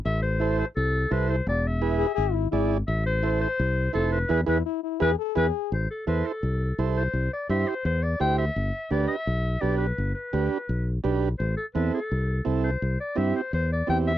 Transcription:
X:1
M:4/4
L:1/16
Q:1/4=169
K:Am
V:1 name="Clarinet"
e2 c4 c2 A4 B2 c2 | d2 e8 z6 | e2 c4 c6 A2 B2 | B2 B2 z4 B2 z2 B2 z2 |
c2 A2 B2 A6 z2 c2- | c2 d2 e2 c2 c2 d2 g2 e2- | e4 d2 e6 d2 B2- | B2 B8- B z4 z |
c2 A2 B2 A6 z2 c2- | c2 d2 e2 c2 c2 d2 g2 e2 |]
V:2 name="Transistor combo organ"
z4 [EAc]2 z6 [EAc]2 z2 | z4 [E^GB]2 z6 [EGd]2 z2 | z4 [EAc]2 z6 [EAc]2 z2 | [E^GB]2 [EGB]2 z4 [EGB]2 z2 [EGB]2 z2 |
z4 [EAc]2 z6 [EAc]2 z2 | z4 [EGc]2 z6 [EGc]2 z2 | z4 [DGB]2 z6 [DGB]2 z2 | z4 [DGB]2 z6 [DGB]2 z2 |
z4 [CEA]2 z6 [CEA]2 z2 | z4 [CEG]2 z6 [CEG]2 z2 |]
V:3 name="Trombone"
z16 | z6 ^G2 G2 E2 E3 z | z16 | z2 E2 E2 E2 ^G2 A2 G4 |
z16 | z16 | z16 | z16 |
z16 | z16 |]
V:4 name="Fingered electric bass" clef=bass
A,,,8 C,,4 C,,4 | E,,,8 ^G,,,4 G,,,4 | A,,,8 C,,4 F,,,4 | E,,2 E,,2 z4 E,,2 z2 E,,2 z2 |
A,,,2 z2 E,,2 z2 C,,4 C,,4 | C,,2 z2 G,,2 z2 E,,4 D,,4 | G,,,2 z2 D,,2 z2 B,,,4 B,,,4 | G,,,2 z2 D,,2 z2 B,,,4 B,,,4 |
A,,,2 z2 E,,2 z2 C,,4 C,,4 | C,,2 z2 G,,2 z2 E,,4 E,,4 |]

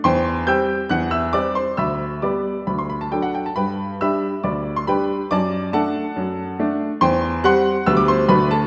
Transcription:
X:1
M:4/4
L:1/16
Q:1/4=138
K:G
V:1 name="Grand piano"
[cgc']4 [ge'g']4 [ff']2 [ee']2 [dd']2 [cc']2 | [ebe']4 [dbd']4 b c' b a g f g a | [Bgb]4 [ebe']4 [dbd']3 c' [Bgb]4 | [dad']4 [Afa]8- [Afa]2 z2 |
[cgc']4 [fc'f']4 e' d' [cc']2 [Bb]2 [Aa]2 |]
V:2 name="Grand piano"
E,,4 [G,CG]4 E,,4 [G,CG]4 | D,,4 [G,B,G]4 D,,4 [F,DA]4 | G,,4 [G,DG]4 D,,4 [G,DG]4 | F,,4 [A,D]4 F,,4 [A,D]4 |
E,,4 [G,CG]4 [D,,G,B,G]4 [D,,A,DF]4 |]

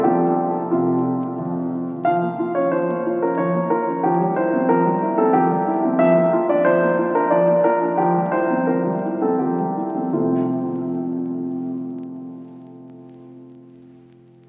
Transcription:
X:1
M:3/4
L:1/16
Q:1/4=89
K:F
V:1 name="Grand piano"
G4 F4 z4 | f3 _d c3 B d2 B2 | G2 c2 B3 A G4 | e3 d c3 B d2 B2 |
G2 c2 B3 A G4 | [F,,C,A,CF]12- | [F,,C,A,CF]12 |]
V:2 name="Grand piano"
[F,CF]4 C,4 F,,4 | F, B, F _D F, B, F D F, B, F D | F, G, E C F, G, E C F, G, E C | F, B, F D F, B, F D F, B, F D |
F, G, E C F, G, E C F, G, E C | z12 | z12 |]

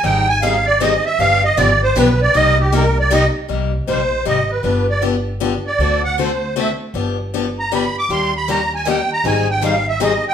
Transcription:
X:1
M:3/4
L:1/16
Q:"Swing" 1/4=156
K:Cm
V:1 name="Accordion"
g2 a2 f2 d2 e2 =e2 | f2 e2 d2 c2 =B2 d2 | e2 G2 B2 d2 e2 z2 | z4 c4 e2 =B2- |
=B2 d2 z6 d2- | d2 ^f2 c4 =e2 z2 | z6 b2 =b2 d'2 | c'2 =b2 _b2 a2 g2 b2 |
a2 g2 f2 =e2 _e2 g2 |]
V:2 name="Steel-string acoustic guitar"
[E,G,CEA]2 z2 [E,G,CEA] z3 [E,G,CEA] z3 | [D,F,=B,DG]2 z2 [D,F,B,DG] z3 [D,F,B,DG] z3 | [C,G,B,EG]2 z2 [C,G,B,EG] z3 [C,G,B,EG] z3 | [C,G,B,EG]2 z2 [C,G,B,EG] z3 [C,G,B,EG] z3 |
[D,F,=B,DG]2 z2 [D,F,B,DG] z3 [D,F,B,DG] z3 | [D,=A,C^F=A]2 z2 [D,A,CFA] z3 [D,A,CFA] z3 | [D,F,=B,DG]2 z2 [D,F,B,DG] z3 [D,F,B,DG] z3 | [E,G,B,DG]2 z2 [E,G,B,DG] z3 [E,G,B,DG] z3 |
[E,G,CEA]2 z2 [E,G,CEA] z3 [E,G,CEA] z3 |]
V:3 name="Steel-string acoustic guitar"
[E,G,CEA]2 z2 [E,G,CEA] z3 [E,G,CEA] z3 | [D,F,=B,DG]2 z2 [D,F,B,DG] z3 [D,F,B,DG] z3 | [C,G,B,EG]2 z2 [C,G,B,EG] z3 [C,G,B,EG] z3 | z12 |
z12 | z12 | z12 | [E,G,B,DG]2 z2 [E,G,B,DG] z3 [E,G,B,DG] z3 |
[E,G,CEA]2 z2 [E,G,CEA] z3 [E,G,CEA] z3 |]
V:4 name="Upright bass" clef=bass
A,,,12 | G,,,4 A,,,4 =B,,,4 | C,,12 | C,,4 B,,,4 A,,,4 |
G,,,12 | D,,12 | G,,,12 | E,,12 |
A,,,12 |]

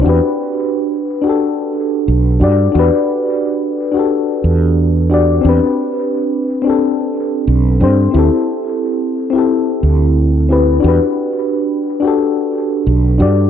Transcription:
X:1
M:4/4
L:1/16
Q:"Swing 16ths" 1/4=89
K:Em
V:1 name="FM electric piano"
[DFGB]6- [DFGB] [DFGA]4- [DFGA] z2 [DFGd]2 | [DFGB]6- [DFGB] [DFGA]4- [DFGA] z2 [DFGd]2 | [CDGB]6- [CDGB] [CDGA]4- [CDGA] z2 [CDGc]2 | [CEGA]6- [CEGA] [CEGA]4- [CEGA] z2 [CEGB]2 |
[DFGB]6- [DFGB] [DFGA]4- [DFGA] z2 [DFGd]2 |]
V:2 name="Fretless electric bass" clef=bass
E,,2 z8 z2 B,,,2 G,,2 | E,,2 z8 E,,6 | E,,2 z8 z2 B,,,2 G,,2 | D,,2 z8 D,,6 |
E,,2 z8 z2 B,,,2 G,,2 |]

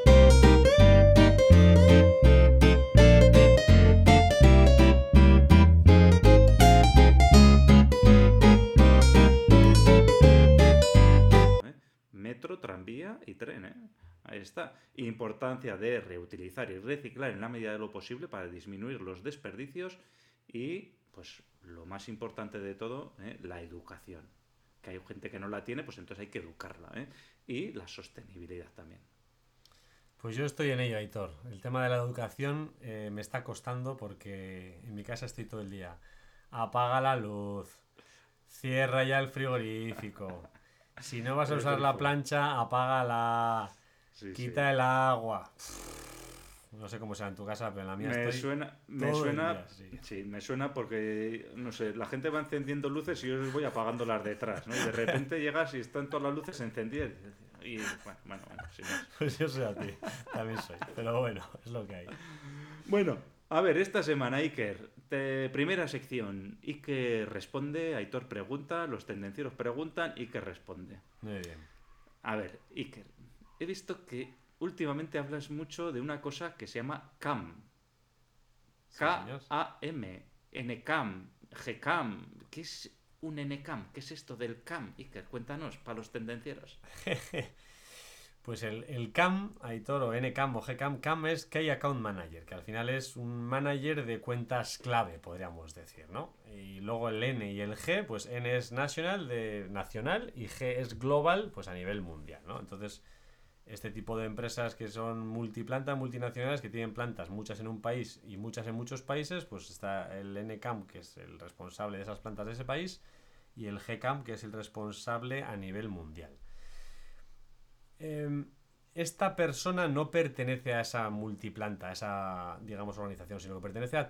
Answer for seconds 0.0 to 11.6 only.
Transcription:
X:1
M:4/4
L:1/16
Q:"Swing" 1/4=165
K:Cm
V:1 name="Steel-string acoustic guitar"
c2 B2 B2 d6 e2 c2 | d2 c8- c2 c4 | d2 c2 c2 e6 f2 d2 | =e2 _d12 z2 |
z2 B2 c2 e2 f2 g4 f2 | e4 z2 _c6 B4 | c2 B2 B4 (3=A2 ^c2 =B2 A2 B2 | c4 d2 =B6 B4 |]
V:2 name="Steel-string acoustic guitar"
[C,G,B,EG]2 z2 [C,G,B,EG] z3 [C,G,B,EG]2 z2 [C,G,B,EG] z3 | [F,CE=A]2 z2 [F,CEA] z3 [F,CEA]2 z2 [F,CEA] z3 | [D,F,B,D=A]2 z2 [D,F,B,DA] z3 [D,F,B,DA]2 z2 [D,F,B,DA] z3 | [C,G,B,=EG]2 z2 [C,G,B,EG] z3 [C,G,B,EG]2 z2 [C,G,B,EG] z3 |
[F,CEA]2 z2 [F,CEA] z3 [F,CEA]2 z2 [F,CEA] z3 | [_D,A,_CFA]2 z2 [D,A,CFA] z3 [D,A,CFA]2 z2 [D,A,CFA] z3 | [C,G,B,EG]2 z2 [C,G,B,EG] z3 [=E,G,^C=E=A]2 z2 [E,G,CEA] z3 | [D,F,CDA]2 z2 [D,F,CDA] z3 [D,F,=B,DG]2 z2 [D,F,B,DG] z3 |]
V:3 name="Fretless electric bass" clef=bass
C,,8 G,,,8 | F,,8 C,,8 | B,,,8 F,,,8 | C,,8 _D,,4 =E,,4 |
F,,4 A,,,4 B,,,4 C,,4 | _D,,8 A,,,8 | C,,8 =A,,,8 | D,,8 G,,,8 |]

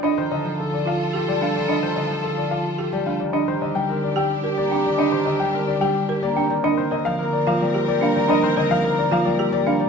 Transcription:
X:1
M:3/4
L:1/16
Q:1/4=109
K:Eblyd
V:1 name="Grand piano"
e c e z A d f z G d f d | e c e z A d f z G d f d | e c e g B d g z G d g d | e c e g B d g z G d g d |
e c e f B d f d G d f d | e c e f B d f d G d f d |]
V:2 name="Clarinet"
A12- | A8- A3 z | G12- | G8- G3 z |
B12- | B8- B3 z |]
V:3 name="String section"
[FA]12- | [FA]8- [FA]3 z | [DG]12- | [DG]8- [DG]3 z |
[CB]12- | [CB]8- [CB]3 z |]
V:4 name="Marimba"
D z4 z F z G z D z | D z4 z F z G z D z | D z4 z G z B z D z | D z4 z G z B z D z |
D z B z3 F z G z D z | D z B z3 F z G z D z |]
V:5 name="Harp" clef=bass
[F,G,A,C] E, D, F,6 G, A, E,- | E, E, D, F,6 G, A, E, | z E, D, G, C2 G,3 B, C E,- | E, E, D, G, C2 G,3 B, C E, |
z E, D, F, B,2 F, G,2 G, B, E,- | E, E, D, F, B,2 F, G,2 G, B, E, |]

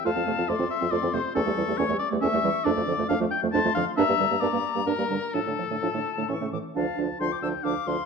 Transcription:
X:1
M:3/4
L:1/16
Q:1/4=136
K:F
V:1 name="Flute"
a4 c'8 | [K:Dm] ^c'8 c'4 | d'6 z2 c'4 | b12 |
a4 a4 ^c'2 d'2 | f4 c' d' e'2 d'2 c'2 |]
V:2 name="Oboe"
f4 d2 e2 d2 c2 | [K:Dm] A4 ^c2 d2 e4 | d4 f2 g2 a2 f2 | e4 d4 B4 |
A8- A2 z2 | a4 g4 f4 |]
V:3 name="Clarinet"
F C A, C F C z C F C A, z | [K:Dm] ^C A, G, A, C A, z A, C A, G, z | D A, F, A, D A, z A, D A, F, z | D B, G, B, D B, z B, D B, G, z |
D A, F, A, D A, z A, ^C A, E, z | D2 D2 D2 D2 D2 D2 |]
V:4 name="French horn" clef=bass
A, F, C, F, A, F, z F, A, F, C, z | [K:Dm] A, G, E, G, A, G, z G, A, G, E, z | A, F, D, F, A, F, z F, A, F, D, z | B, G, D, G, B, G, z G, B, G, D, z |
F, D, A,, D, F, D, z D, E, ^C, A,, z | F,2 F,2 F,2 F,2 F,2 F,2 |]
V:5 name="Bassoon" clef=bass
F,, F,, F,, F,, F,, F,, z F,, F,, F,, F,, z | [K:Dm] E,, E,, E,, E,, E,, E,, z E,, E,, E,, E,, z | F,, F,, F,, F,, F,, F,, z F,, F,, F,, F,, z | G,, G,, G,, G,, G,, G,, z G,, G,, G,, G,, z |
A,, A,, A,, A,, A,, A,, z A,, A,, A,, A,, z | D,,2 D,,2 D,,2 D,,2 D,,2 D,,2 |]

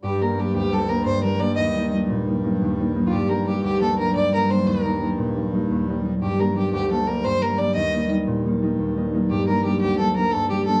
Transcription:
X:1
M:9/8
L:1/16
Q:3/8=117
K:Gm
V:1 name="Fiddle"
G2 B2 G2 G2 A2 B2 c2 B2 d2 | e4- e/2 z12 z F/2 | G2 B2 G2 G2 A2 B2 d2 B2 c2 | B4- B/2 z12 z3/2 |
G2 B2 G2 G2 A2 B2 c2 B2 d2 | e4- e/2 z12 z3/2 | G2 B2 G2 G2 A2 B2 A2 G2 A2 |]
V:2 name="Harp"
G,,2 [G,B,D]2 [G,B,D]2 D,,2 [G,B,D]2 [G,B,D]2 G,,2 [G,B,D]2 [G,B,D]2 | E,,2 [G,B,E]2 [G,B,E]2 B,,2 [G,B,E]2 [G,B,E]2 E,,2 [G,B,E]2 [G,B,E]2 | G,,2 [G,B,D]2 [G,B,D]2 D,,2 [G,B,D]2 [G,B,D]2 G,,2 [G,B,D]2 [G,B,D]2 | E,,2 [G,B,E]2 [G,B,E]2 B,,2 [G,B,E]2 [G,B,E]2 E,,2 [G,B,E]2 [G,B,E]2 |
G,,2 [G,B,D]2 [G,B,D]2 D,,2 [G,B,D]2 [G,B,D]2 G,,2 [G,B,D]2 [G,B,D]2 | E,,2 [G,B,E]2 [G,B,E]2 B,,2 [G,B,E]2 [G,B,E]2 E,,2 [G,B,E]2 [G,B,E]2 | G,,2 [G,B,D]2 [G,B,D]2 D,,2 [G,B,D]2 [G,B,D]2 G,,2 [G,B,D]2 [G,B,D]2 |]
V:3 name="Accordion" clef=bass
[G,,G,]16- [G,,G,]2- | [G,,G,]16- [G,,G,]2- | [G,,G,]16- [G,,G,]2- | [G,,G,]16- [G,,G,]2 |
[G,,G,]16- [G,,G,]2- | [G,,G,]16- [G,,G,]2- | [G,,G,]16- [G,,G,]2 |]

